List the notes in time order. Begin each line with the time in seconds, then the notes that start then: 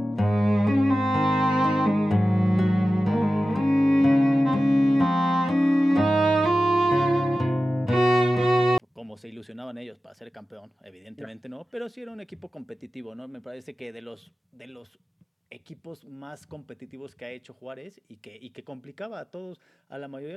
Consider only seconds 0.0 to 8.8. Already playing: A#2 D#3 A#3 C#4 G4
0.18 G#2 G#3
0.67 G#3 C#4
0.90 C4
1.14 D#3
1.64 D#4
1.86 G#3
2.11 G#2 F#3 G#3
2.59 F#4
3.06 D#3 G#3
3.13 A#3
3.22 G#3
3.56 G#3 C#4
4.04 C#3
4.46 C4
4.53 G#3 C#4
5.00 F3 C4
5.48 C#4 D#4
5.95 G#2 G#3 D#4
6.44 D#4 F4
6.91 C#3
7.40 C3
7.88 B2 F#4
8.37 B3 F#4